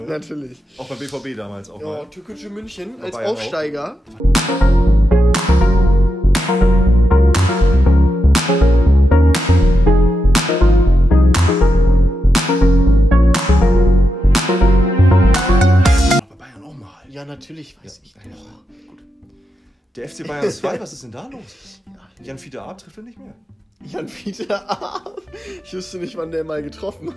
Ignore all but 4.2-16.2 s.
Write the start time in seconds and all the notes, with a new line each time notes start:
Already playing: F3 C#4 A#4
4.23 F1
4.36 snare, clap
4.48 F3 C#4 A#4
4.61 F1 F3 C#4 A#4
4.86 G#1
5.11 A#1 F3 C#4 G#4
5.35 snare, clap
5.48 C#2 F3 C#4 A#4
5.60 F#1 F#3 F4 A#4
5.73 F1
5.85 F#1
6.23 F#1
6.36 snare, clap
6.48 F#3 F4 A#4
6.61 F1 F#3 F4 A#4
6.86 A#1
7.10 C#2 F#3 F4 A#4
7.35 F#2, snare, clap
7.48 F#3 F4 A#4
7.61 F#1
7.73 C2
7.86 C#2 F3 C#4 A#4
8.23 C#2
8.36 snare, clap
8.48 F3 C#4 G#4
8.61 A#1 F3 C#4 A#4
8.86 C#2
9.11 D#2 F3 C#4 A#4
9.35 snare, clap
9.48 F2 F3 C#4 A#4
9.61 D#1
9.74 E1
9.86 F1 F3 D#4 G#4
10.24 F1
10.36 snare, clap
10.48 F3 D#4 A#4
10.60 G#1 F3 D#4 F4
10.86 F1
11.10 C2 F3 D#4 G#4
11.35 F2, snare, clap
11.48 F3 D#4 G#4
11.60 F1 F3 C#4 A#4
11.74 E1
11.86 F1
12.23 F1
12.36 snare, clap
12.48 F3 C#4 A#4
12.61 F1 F3 C#4 A#4
12.86 G#1
13.11 A#1 F3 C#4 C#5
13.35 snare, clap
13.48 C#2 F3 C#4 G#4
13.61 F#1 F#3 F4 A#4
13.73 F1
13.86 F#1, swell
14.23 F#1
14.36 snare, clap
14.48 F#3 F4 A#4
14.61 F#1 F#3 F4 A#4
14.99 F#2
15.11 F#2 F#3 F4 A#4
15.23 G#1
15.35 F#1 F#5, snare, clap
15.48 F#1 F#3 F4 C#5
15.61 F#2 F#5
15.85 C#2 C#3 F3 G#3 A#3 C#4 F4 G#4 A#4 F5, kick, closed hi-hat, crash, shaker
15.98 muted clean electric guitar stroke, closed hi-hat, shaker
16.10 F5, muted clean electric guitar stroke, open hi-hat, shaker